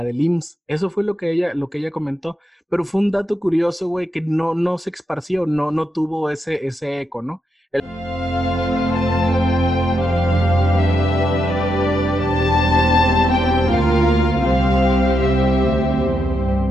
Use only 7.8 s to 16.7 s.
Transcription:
<<
  \new Staff \with { instrumentName = "Violin section" } { \time 3/4 \key f \major \tempo 4 = 80 f''4. a''8 g''4 | f''4 e''4 d''4 | a''4. g''8 f''4 | f''4 e''4 r4 | }
  \new Staff \with { instrumentName = "Violin section" } { \time 3/4 \key f \major << { c''2.~ | c''4 b'2 | c''2 bes'4 | c''2~ c''8. r16 | } \\ { f'2. | g'2.~ | g'2 f'4 | g'2~ g'8. r16 | } >> }
  \new Staff \with { instrumentName = "Viola section" } { \time 3/4 \key f \major << { c'2. | d'2.~ | d'4 c'4 f'4 | c'2~ c'8. r16 | } \\ { a2. | g2.~ | g2 bes4 | g2~ g8. r16 | } >> }
  \new Staff \with { instrumentName = "Cello section" } { \clef bass \time 3/4 \key f \major f,2.~ | f,2. | e,2 d,4 | c,4 c,8 d,8 e,8 g,8 | }
  \new Staff \with { instrumentName = "Double bass section" } { \clef bass \time 3/4 \key f \major f,,2.~ | f,,2. | e,,2 d,4 | c,2~ c,8. r16 | }
>>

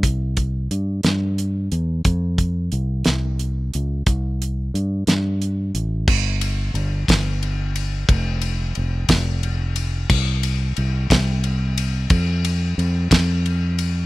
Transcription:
<<
  \new Staff \with { instrumentName = "Fingered electric bass" } { \clef bass \time 6/8 \key c \mixolydian \tempo 4. = 60 c,4 g,8 g,4 e,8 | f,4 c,8 c,4 cis,8 | c,4 g,8 g,4 a,,8 | g,,4 g,,8 g,,4. |
f,,4 f,,8 f,,4. | c,4 c,8 c,4. | f,4 f,8 f,4. | }
  \new DrumStaff \with { instrumentName = "Drums" } \drummode { \time 6/8 <hh bd>8 <hh bd>8 hh8 <hh sn>8 hh8 hh8 | <hh bd>8 <hh bd>8 hh8 <hh sn>8 hh8 hh8 | <hh bd>8 hh8 hh8 <hh sn>8 hh8 hh8 | <cymc bd>8 cymr8 cymr8 <bd cymr sn>8 cymr8 cymr8 |
<bd cymr>8 cymr8 cymr8 <bd cymr sn>8 cymr8 cymr8 | <cymc bd>8 cymr8 cymr8 <bd cymr sn>8 cymr8 cymr8 | <bd cymr>8 cymr8 cymr8 <bd cymr sn>8 cymr8 cymr8 | }
>>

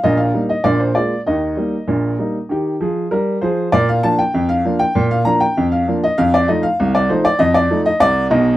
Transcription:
<<
  \new Staff \with { instrumentName = "Grand piano" } { \time 2/4 \key ees \major \tempo 4 = 98 ees''16 f''8 ees''16 d''16 c''16 d''8 | ees''2~ | ees''4 bes'8 c''8 | \key bes \major d''16 f''16 a''16 g''8 f''8 g''16~ |
g''16 f''16 bes''16 g''8 f''8 ees''16 | f''16 d''16 ees''16 f''8 d''16 c''16 d''16 | ees''16 d''8 ees''16 d''8 ees''8 | }
  \new Staff \with { instrumentName = "Grand piano" } { \clef bass \time 2/4 \key ees \major <bes,, bes,>8 <g bes ees'>8 <bes,, bes,>8 <aes bes f'>8 | <ees, ees>8 <g bes ees'>8 <bes,, bes,>8 <g bes ees'>8 | <ees g'>8 <f aes'>8 <g bes'>8 <f aes'>8 | \key bes \major bes,8 <f bes d'>8 f,8 <f bes d'>8 |
bes,8 <f bes d'>8 f,8 <f bes d'>8 | f,8 <f a ees'>8 c,8 <f a ees'>8 | f,8 <f a ees'>8 c,8 <ces, ces>8 | }
>>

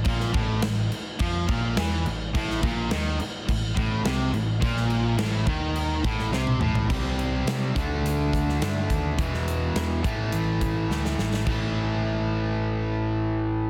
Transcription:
<<
  \new Staff \with { instrumentName = "Overdriven electric guitar" } { \clef bass \time 4/4 \key c \major \tempo 4 = 105 bes,8 a,8 a,8 r8 f8 bes,8 e8 a,8 | a,8 bes,8 dis8 r8 a,8 a,8 c8 a,8 | bes,4 a,8 dis4 a,8 c8 a,8 | \key a \minor <c g c'>4. <d a d'>4. <d a d'>4 |
<e, b, e>4. <a, e a>4. <a, e a>4 | <a, e a>1 | }
  \new Staff \with { instrumentName = "Overdriven electric guitar" } { \clef bass \time 4/4 \key c \major r1 | a,8 bes,8 dis8 r8 a,8 a,8 c8 a,8 | bes,4 a,8 dis4 a,8 c8 a,8 | \key a \minor <c g c'>4. <d a d'>2~ <d a d'>8 |
<e, b, e>4. <a, e a>2~ <a, e a>8 | <a, e a>1 | }
  \new Staff \with { instrumentName = "Distorted electric guitar" } { \clef bass \time 4/4 \key c \major bes,8 a,8 a,8 r8 f8 bes,8 e8 a,8 | a,8 bes,8 dis8 r8 a,8 a,8 c8 a,8 | bes,4 a,8 dis4 a,8 c8 a,8 | \key a \minor r1 |
r1 | r1 | }
  \new Staff \with { instrumentName = "Picked electric bass" } { \clef bass \time 4/4 \key c \major bes,,8 a,,8 a,,8 r8 f,8 bes,,8 e,8 a,,8 | a,,8 bes,,8 dis,8 r8 a,,8 a,,8 c,8 a,,8 | bes,,4 a,,8 dis,4 a,,8 c,8 a,,8 | \key a \minor c,4 c8 d,8 d,8 d,8 g,8 dis,8 |
e,,4 e,8 a,,8 a,,8 a,,8 d,8 a,,8 | a,,1 | }
  \new DrumStaff \with { instrumentName = "Drums" } \drummode { \time 4/4 <cymc bd>16 sn16 <cymc bd>8 <cymc sn>8 cymc8 <cymc bd>8 <cymc bd>8 <cymc sn>8 cymc8 | <cymc bd>16 sn16 <cymc bd>8 <cymc sn>8 cymc8 <cymc bd>8 <cymc bd>8 <cymc sn>8 cymc8 | <cymc bd>16 sn16 cymc8 <cymc sn>8 <cymc bd>8 cymc8 <cymc bd>16 sn16 sn16 tommh16 toml16 tomfh16 | <cymc bd>8 hh8 <hh sn>8 <hh bd>8 hh8 <hh bd>16 sn16 <hh sn>8 <hh bd>8 |
<hh bd>16 sn16 hh8 <hh sn>8 <hh bd>8 hh8 <hh bd>8 sn16 sn16 sn16 sn16 | <cymc bd>4 r4 r4 r4 | }
>>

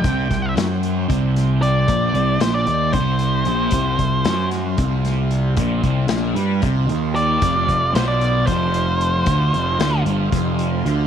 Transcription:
<<
  \new Staff \with { instrumentName = "Lead electric guitar" } { \time 7/8 \key c \major \tempo 4 = 114 g''4 r2 d''8~ | d''4 c''16 d''8. c''4.~ | c''4. r2 | r2. d''8~ |
d''4 c''16 d''8. c''4.~ | c''4. r2 | }
  \new Staff \with { instrumentName = "Transistor combo organ" } { \time 7/8 \key c \major << { c''2.~ c''8~ | c''2.~ c''8~ | c''2.~ c''8~ | c''2.~ c''8 |
<f c''>2.~ <f c''>8~ | <f c''>2.~ <f c''>8 | } \\ { g''2.~ g''8~ | g''2.~ g''8 | f'2.~ f'8~ | f'2.~ f'8~ |
f'2.~ f'8~ | f'2.~ f'8 | } >> }
  \new Staff \with { instrumentName = "Distorted electric guitar" } { \clef bass \time 7/8 \key c \major c8 c8 fis4 c4. | bes,8 c8 bes,8 ees8 c4 bes,8 | c8 c8 fis4 c4. | bes,8 c8 bes,8 g8 c8 ees4 |
f,8 f,8 b,4 f,4. | d8 f,8 d8 g,8 f,4 d8 | }
  \new Staff \with { instrumentName = "Picked electric bass" } { \clef bass \time 7/8 \key c \major c,8 c,8 fis,4 c,4. | bes,,8 c,8 bes,,8 ees,8 c,4 bes,,8 | c,8 c,8 fis,4 c,4. | bes,,8 c,8 bes,,8 g,8 c,8 ees,4 |
f,,8 f,,8 b,,4 f,,4. | d,8 f,,8 d,8 g,,8 f,,4 d,8 | }
  \new DrumStaff \with { instrumentName = "Drums" } \drummode { \time 7/8 <hh bd>8 <hh bd sn>8 <hh sn>8 hh8 <hh bd>8 <hh sn>8 hh8 | <hh bd>8 hh8 <hh sn>8 hh8 <hh bd>8 hh8 hh8 | <hh bd>8 <hh bd>8 <hh sn>8 <hh sn>8 <hh bd>8 <hh sn>8 hh8 | <hh bd>8 <hh bd>8 <hh sn>8 hh8 <hh bd>8 hh8 hh8 |
<hh bd>8 <hh bd>8 <hh sn>8 hh8 <hh bd>8 hh8 hh8 | <hh bd>8 hh8 <hh sn>8 hh8 <hh bd sn>8 hh8 hh8 | }
>>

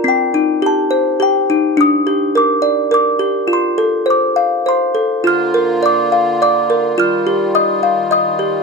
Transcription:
<<
  \new Staff \with { instrumentName = "Music box" } { \time 3/4 \key bes \major \tempo 4 = 105 << { g''4 a''4 g''8. r16 | ees'''4 d'''4 d'''4 | c'''4 d'''4 c'''8. r16 | f'''4 d'''4 d'''4 |
f'''4 ees'''4 ees'''4 | } \\ { c'8 ees'8 g'8 c''8 g'8 ees'8 | d'8 g'8 bes'8 d''8 bes'8 g'8 | f'8 a'8 c''8 f''8 c''8 a'8 | f'8 bes'8 d''8 f''8 d''8 bes'8 |
f'8 g'8 ees''8 f''8 ees''8 g'8 | } >> }
  \new Staff \with { instrumentName = "Accordion" } { \time 3/4 \key bes \major r2. | r2. | r2. | f'2.~ |
f'2. | }
  \new Staff \with { instrumentName = "Accordion" } { \clef bass \time 3/4 \key bes \major r2. | r2. | r2. | <d bes>2. |
<ees g>2. | }
>>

